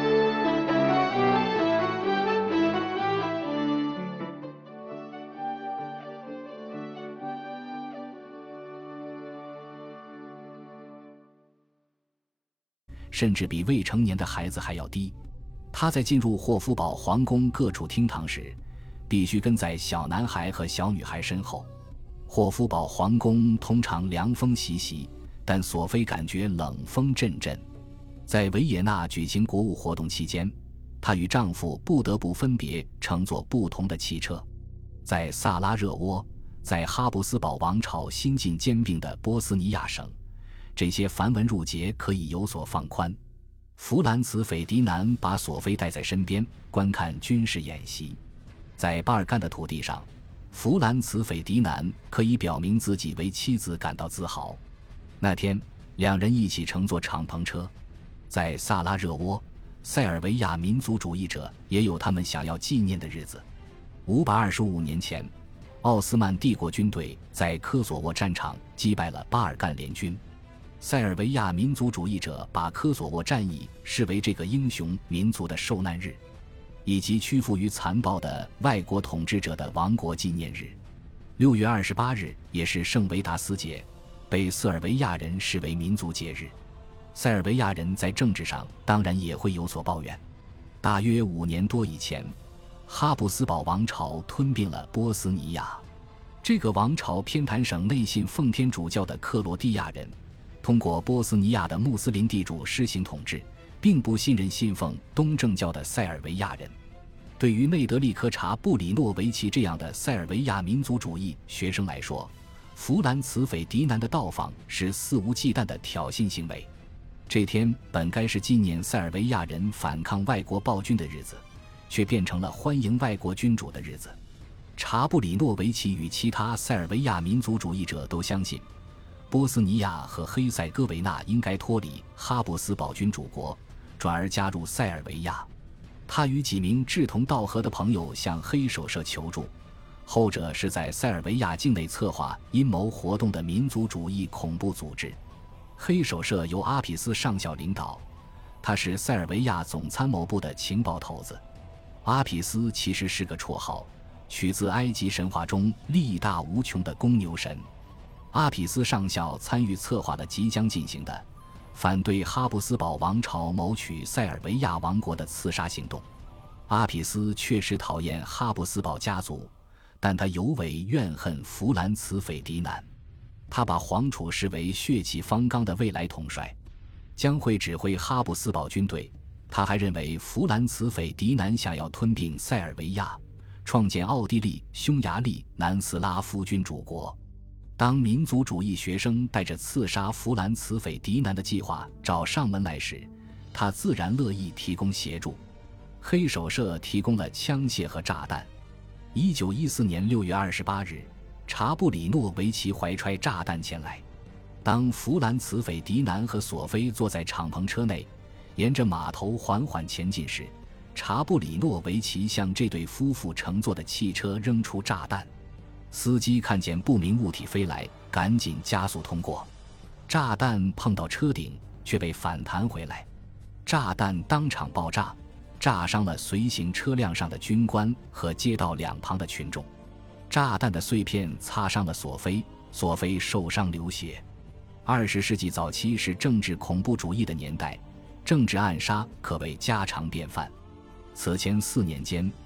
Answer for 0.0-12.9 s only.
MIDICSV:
0, 0, Header, 1, 6, 480
1, 0, Start_track
1, 0, Key_signature, 2, "major"
1, 0, Tempo, 454890
1, 718, Time_signature, 2, 2, 24, 8
1, 2642, Tempo, 481155
1, 4562, Tempo, 462606
1, 7442, Tempo, 498339
1, 12909, End_track
2, 0, Start_track
2, 0, Title_t, "Violin section"
2, 0, Program_c, 0, 48
2, 0, Note_on_c, 0, 81, 127
2, 461, Note_off_c, 0, 81, 0
2, 483, Note_on_c, 0, 76, 127
2, 699, Note_off_c, 0, 76, 0
2, 712, Note_on_c, 0, 76, 127
2, 947, Note_off_c, 0, 76, 0
2, 947, Note_on_c, 0, 78, 127
2, 1188, Note_off_c, 0, 78, 0
2, 1198, Note_on_c, 0, 79, 127
2, 1433, Note_off_c, 0, 79, 0
2, 1439, Note_on_c, 0, 81, 127
2, 1667, Note_on_c, 0, 76, 127
2, 1676, Note_off_c, 0, 81, 0
2, 1911, Note_on_c, 0, 78, 111
2, 1912, Note_off_c, 0, 76, 0
2, 2155, Note_off_c, 0, 78, 0
2, 2155, Note_on_c, 0, 79, 127
2, 2394, Note_off_c, 0, 79, 0
2, 2403, Note_on_c, 0, 81, 121
2, 2488, Note_off_c, 0, 81, 0
2, 2651, Note_on_c, 0, 76, 127
2, 2876, Note_off_c, 0, 76, 0
2, 2885, Note_on_c, 0, 78, 104
2, 3113, Note_on_c, 0, 79, 117
2, 3116, Note_off_c, 0, 78, 0
2, 3351, Note_off_c, 0, 79, 0
2, 3363, Note_on_c, 0, 76, 104
2, 3594, Note_on_c, 0, 74, 105
2, 3599, Note_off_c, 0, 76, 0
2, 4310, Note_off_c, 0, 74, 0
2, 4563, Note_on_c, 0, 72, 65
2, 4646, Note_off_c, 0, 72, 0
2, 4803, Note_on_c, 0, 74, 46
2, 4886, Note_off_c, 0, 74, 0
2, 5043, Note_on_c, 0, 76, 64
2, 5282, Note_off_c, 0, 76, 0
2, 5284, Note_on_c, 0, 78, 60
2, 5367, Note_off_c, 0, 78, 0
2, 5518, Note_on_c, 0, 79, 73
2, 6215, Note_off_c, 0, 79, 0
2, 6230, Note_on_c, 0, 74, 63
2, 6467, Note_on_c, 0, 72, 70
2, 6469, Note_off_c, 0, 74, 0
2, 6703, Note_off_c, 0, 72, 0
2, 6713, Note_on_c, 0, 74, 59
2, 6948, Note_on_c, 0, 76, 74
2, 6953, Note_off_c, 0, 74, 0
2, 7193, Note_on_c, 0, 78, 61
2, 7194, Note_off_c, 0, 76, 0
2, 7276, Note_off_c, 0, 78, 0
2, 7430, Note_on_c, 0, 79, 76
2, 8141, Note_off_c, 0, 79, 0
2, 8156, Note_on_c, 0, 74, 55
2, 8397, Note_off_c, 0, 74, 0
2, 8408, Note_on_c, 0, 74, 53
2, 11070, Note_off_c, 0, 74, 0
2, 12909, End_track
3, 0, Start_track
3, 0, Title_t, "Violin section"
3, 0, Program_c, 1, 48
3, 0, Note_on_c, 1, 69, 127
3, 468, Note_off_c, 1, 69, 0
3, 488, Note_on_c, 1, 64, 116
3, 572, Note_off_c, 1, 64, 0
3, 718, Note_on_c, 1, 64, 125
3, 802, Note_off_c, 1, 64, 0
3, 947, Note_on_c, 1, 66, 124
3, 1178, Note_on_c, 1, 67, 127
3, 1184, Note_off_c, 1, 66, 0
3, 1419, Note_off_c, 1, 67, 0
3, 1429, Note_on_c, 1, 69, 127
3, 1670, Note_off_c, 1, 69, 0
3, 1675, Note_on_c, 1, 64, 127
3, 1909, Note_on_c, 1, 66, 106
3, 1916, Note_off_c, 1, 64, 0
3, 2150, Note_on_c, 1, 67, 127
3, 2154, Note_off_c, 1, 66, 0
3, 2396, Note_off_c, 1, 67, 0
3, 2396, Note_on_c, 1, 69, 120
3, 2480, Note_off_c, 1, 69, 0
3, 2639, Note_on_c, 1, 64, 125
3, 2869, Note_off_c, 1, 64, 0
3, 2878, Note_on_c, 1, 66, 105
3, 3113, Note_off_c, 1, 66, 0
3, 3113, Note_on_c, 1, 67, 122
3, 3346, Note_off_c, 1, 67, 0
3, 3346, Note_on_c, 1, 64, 97
3, 3591, Note_off_c, 1, 64, 0
3, 3591, Note_on_c, 1, 62, 94
3, 4323, Note_off_c, 1, 62, 0
3, 4799, Note_on_c, 1, 66, 37
3, 4801, Note_on_c, 1, 74, 38
3, 5274, Note_off_c, 1, 66, 0
3, 5278, Note_off_c, 1, 74, 0
3, 5286, Note_on_c, 1, 66, 41
3, 5290, Note_on_c, 1, 74, 41
3, 5506, Note_off_c, 1, 74, 0
3, 5511, Note_on_c, 1, 67, 41
3, 5519, Note_on_c, 1, 74, 40
3, 5522, Note_off_c, 1, 66, 0
3, 5747, Note_off_c, 1, 74, 0
3, 5751, Note_off_c, 1, 67, 0
3, 5760, Note_on_c, 1, 74, 42
3, 5764, Note_on_c, 1, 67, 38
3, 6213, Note_off_c, 1, 67, 0
3, 6222, Note_off_c, 1, 74, 0
3, 6225, Note_on_c, 1, 67, 42
3, 6234, Note_on_c, 1, 74, 38
3, 6461, Note_off_c, 1, 67, 0
3, 6466, Note_off_c, 1, 74, 0
3, 6700, Note_on_c, 1, 74, 44
3, 6701, Note_on_c, 1, 66, 39
3, 7181, Note_off_c, 1, 66, 0
3, 7181, Note_off_c, 1, 74, 0
3, 7197, Note_on_c, 1, 66, 42
3, 7197, Note_on_c, 1, 74, 44
3, 7414, Note_off_c, 1, 74, 0
3, 7426, Note_on_c, 1, 74, 41
3, 7433, Note_on_c, 1, 67, 39
3, 7439, Note_off_c, 1, 66, 0
3, 7652, Note_off_c, 1, 74, 0
3, 7653, Note_off_c, 1, 67, 0
3, 7664, Note_on_c, 1, 74, 38
3, 7665, Note_on_c, 1, 67, 35
3, 8135, Note_off_c, 1, 74, 0
3, 8140, Note_off_c, 1, 67, 0
3, 8147, Note_on_c, 1, 74, 33
3, 8152, Note_on_c, 1, 67, 31
3, 8385, Note_off_c, 1, 74, 0
3, 8396, Note_on_c, 1, 66, 41
3, 8396, Note_on_c, 1, 74, 39
3, 8398, Note_off_c, 1, 67, 0
3, 11064, Note_off_c, 1, 66, 0
3, 11064, Note_off_c, 1, 74, 0
3, 12909, End_track
4, 0, Start_track
4, 0, Title_t, "Viola section"
4, 0, Program_c, 2, 48
4, 0, Note_on_c, 2, 69, 127
4, 475, Note_on_c, 2, 64, 109
4, 478, Note_off_c, 2, 69, 0
4, 700, Note_off_c, 2, 64, 0
4, 713, Note_on_c, 2, 64, 127
4, 944, Note_on_c, 2, 66, 105
4, 947, Note_off_c, 2, 64, 0
4, 1028, Note_off_c, 2, 66, 0
4, 1181, Note_on_c, 2, 67, 123
4, 1418, Note_on_c, 2, 69, 110
4, 1420, Note_off_c, 2, 67, 0
4, 1656, Note_on_c, 2, 64, 116
4, 1660, Note_off_c, 2, 69, 0
4, 1904, Note_on_c, 2, 66, 99
4, 1907, Note_off_c, 2, 64, 0
4, 1988, Note_off_c, 2, 66, 0
4, 2157, Note_on_c, 2, 67, 125
4, 2395, Note_off_c, 2, 67, 0
4, 2397, Note_on_c, 2, 69, 116
4, 2641, Note_on_c, 2, 64, 114
4, 2642, Note_off_c, 2, 69, 0
4, 2869, Note_on_c, 2, 66, 99
4, 2875, Note_off_c, 2, 64, 0
4, 3108, Note_off_c, 2, 66, 0
4, 3108, Note_on_c, 2, 67, 110
4, 3347, Note_on_c, 2, 64, 89
4, 3349, Note_off_c, 2, 67, 0
4, 3591, Note_off_c, 2, 64, 0
4, 3593, Note_on_c, 2, 62, 74
4, 4309, Note_off_c, 2, 62, 0
4, 4808, Note_on_c, 2, 57, 36
4, 4811, Note_on_c, 2, 62, 39
4, 5273, Note_off_c, 2, 62, 0
4, 5276, Note_off_c, 2, 57, 0
4, 5286, Note_on_c, 2, 62, 35
4, 5288, Note_on_c, 2, 57, 30
4, 5517, Note_off_c, 2, 62, 0
4, 5523, Note_off_c, 2, 57, 0
4, 5528, Note_on_c, 2, 58, 35
4, 5530, Note_on_c, 2, 62, 37
4, 5760, Note_off_c, 2, 58, 0
4, 5761, Note_off_c, 2, 62, 0
4, 5771, Note_on_c, 2, 58, 37
4, 5772, Note_on_c, 2, 62, 41
4, 6223, Note_off_c, 2, 58, 0
4, 6223, Note_off_c, 2, 62, 0
4, 6235, Note_on_c, 2, 62, 35
4, 6236, Note_on_c, 2, 58, 36
4, 6467, Note_off_c, 2, 58, 0
4, 6467, Note_off_c, 2, 62, 0
4, 6699, Note_on_c, 2, 57, 43
4, 6702, Note_on_c, 2, 62, 37
4, 7180, Note_off_c, 2, 57, 0
4, 7181, Note_off_c, 2, 62, 0
4, 7194, Note_on_c, 2, 57, 36
4, 7195, Note_on_c, 2, 62, 38
4, 7432, Note_off_c, 2, 62, 0
4, 7437, Note_off_c, 2, 57, 0
4, 7445, Note_on_c, 2, 62, 32
4, 7446, Note_on_c, 2, 59, 35
4, 7662, Note_off_c, 2, 59, 0
4, 7662, Note_off_c, 2, 62, 0
4, 7673, Note_on_c, 2, 59, 37
4, 7673, Note_on_c, 2, 62, 37
4, 8150, Note_off_c, 2, 59, 0
4, 8150, Note_off_c, 2, 62, 0
4, 8164, Note_on_c, 2, 62, 28
4, 8165, Note_on_c, 2, 59, 27
4, 8394, Note_off_c, 2, 62, 0
4, 8404, Note_off_c, 2, 59, 0
4, 8405, Note_on_c, 2, 62, 38
4, 8408, Note_on_c, 2, 57, 32
4, 11068, Note_off_c, 2, 62, 0
4, 11070, Note_off_c, 2, 57, 0
4, 12909, End_track
5, 0, Start_track
5, 0, Title_t, "Cello section"
5, 0, Program_c, 3, 48
5, 0, Note_on_c, 3, 50, 102
5, 699, Note_off_c, 3, 50, 0
5, 714, Note_on_c, 3, 49, 123
5, 1134, Note_off_c, 3, 49, 0
5, 1191, Note_on_c, 3, 47, 107
5, 1614, Note_off_c, 3, 47, 0
5, 1664, Note_on_c, 3, 45, 117
5, 2096, Note_off_c, 3, 45, 0
5, 2149, Note_on_c, 3, 43, 110
5, 2581, Note_off_c, 3, 43, 0
5, 2638, Note_on_c, 3, 44, 109
5, 3054, Note_off_c, 3, 44, 0
5, 3111, Note_on_c, 3, 45, 91
5, 3535, Note_off_c, 3, 45, 0
5, 3589, Note_on_c, 3, 50, 88
5, 4021, Note_off_c, 3, 50, 0
5, 4084, Note_on_c, 3, 54, 85
5, 4164, Note_off_c, 3, 54, 0
5, 4327, Note_on_c, 3, 52, 85
5, 4407, Note_off_c, 3, 52, 0
5, 4561, Note_on_c, 3, 50, 57
5, 4969, Note_off_c, 3, 50, 0
5, 5057, Note_on_c, 3, 50, 52
5, 5455, Note_off_c, 3, 50, 0
5, 5529, Note_on_c, 3, 50, 50
5, 5924, Note_off_c, 3, 50, 0
5, 5999, Note_on_c, 3, 50, 59
5, 6394, Note_off_c, 3, 50, 0
5, 6474, Note_on_c, 3, 50, 55
5, 6874, Note_off_c, 3, 50, 0
5, 6954, Note_on_c, 3, 50, 62
5, 7364, Note_off_c, 3, 50, 0
5, 7448, Note_on_c, 3, 50, 54
5, 7841, Note_off_c, 3, 50, 0
5, 7922, Note_on_c, 3, 50, 47
5, 8331, Note_off_c, 3, 50, 0
5, 8412, Note_on_c, 3, 50, 38
5, 11072, Note_off_c, 3, 50, 0
5, 12909, End_track
6, 0, Start_track
6, 0, Title_t, "Double bass section"
6, 0, Program_c, 4, 48
6, 0, Note_on_c, 4, 38, 114
6, 700, Note_off_c, 4, 38, 0
6, 717, Note_on_c, 4, 37, 123
6, 1136, Note_off_c, 4, 37, 0
6, 1192, Note_on_c, 4, 35, 115
6, 1614, Note_off_c, 4, 35, 0
6, 1671, Note_on_c, 4, 33, 113
6, 2099, Note_off_c, 4, 33, 0
6, 2151, Note_on_c, 4, 31, 104
6, 2582, Note_off_c, 4, 31, 0
6, 2642, Note_on_c, 4, 32, 115
6, 3056, Note_off_c, 4, 32, 0
6, 3112, Note_on_c, 4, 33, 93
6, 3535, Note_off_c, 4, 33, 0
6, 3593, Note_on_c, 4, 38, 93
6, 4023, Note_off_c, 4, 38, 0
6, 4077, Note_on_c, 4, 38, 76
6, 4506, Note_off_c, 4, 38, 0
6, 12909, End_track
0, 0, End_of_file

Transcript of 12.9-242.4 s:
甚至比未成年的孩子还要低。她在进入霍夫堡皇宫各处厅堂时，必须跟在小男孩和小女孩身后。霍夫堡皇宫通常凉风习习，但索菲感觉冷风阵阵。在维也纳举行国务活动期间，她与丈夫不得不分别乘坐不同的汽车。在萨拉热窝，在哈布斯堡王朝新近兼并的波斯尼亚省，这些繁文缛节可以有所放宽。弗兰茨·斐迪南把索菲带在身边，观看军事演习。在巴尔干的土地上，弗兰茨·斐迪南可以表明自己为妻子感到自豪。那天，两人一起乘坐敞篷车。在萨拉热窝，塞尔维亚民族主义者也有他们想要纪念的日子。五百二十五年前，奥斯曼帝国军队在科索沃战场击败了巴尔干联军。塞尔维亚民族主义者把科索沃战役视为这个英雄民族的受难日，以及屈服于残暴的外国统治者的亡国纪念日。六月二十八日也是圣维达斯节，被塞尔维亚人视为民族节日。塞尔维亚人在政治上当然也会有所抱怨。大约五年多以前，哈布斯堡王朝吞并了波斯尼亚。这个王朝偏袒省内信奉天主教的克罗地亚人，通过波斯尼亚的穆斯林地主施行统治，并不信任信奉东正教的塞尔维亚人。对于内德利科查布里诺维奇这样的塞尔维亚民族主义学生来说，弗兰茨·斐迪南的到访是肆无忌惮的挑衅行为。这天本该是纪念塞尔维亚人反抗外国暴君的日子，却变成了欢迎外国君主的日子。查布里诺维奇与其他塞尔维亚民族主义者都相信，波斯尼亚和黑塞哥维那应该脱离哈布斯堡君主国，转而加入塞尔维亚。他与几名志同道合的朋友向黑手社求助，后者是在塞尔维亚境内策划阴谋活动的民族主义恐怖组织。黑手社由阿匹斯上校领导，他是塞尔维亚总参谋部的情报头子。阿匹斯其实是个绰号，取自埃及神话中力大无穷的公牛神。阿匹斯上校参与策划了即将进行的反对哈布斯堡王朝谋取塞尔维亚王国的刺杀行动。阿匹斯确实讨厌哈布斯堡家族，但他尤为怨恨弗兰茨·斐迪南。他把皇储视为血气方刚的未来统帅，将会指挥哈布斯堡军队。他还认为弗兰茨·斐迪南想要吞并塞尔维亚，创建奥地利匈牙利南斯拉夫君主国。当民族主义学生带着刺杀弗兰茨·斐迪南的计划找上门来时，他自然乐意提供协助。黑手社提供了枪械和炸弹。一九一四年六月二十八日。查布里诺维奇怀揣炸弹前来。当弗兰茨·斐迪南和索菲坐在敞篷车内，沿着码头缓缓前进时，查布里诺维奇向这对夫妇乘坐的汽车扔出炸弹。司机看见不明物体飞来，赶紧加速通过。炸弹碰到车顶，却被反弹回来。炸弹当场爆炸，炸伤了随行车辆上的军官和街道两旁的群众。炸弹的碎片擦伤了索菲，索菲受伤流血。二十世纪早期是政治恐怖主义的年代，政治暗杀可谓家常便饭。此前四年间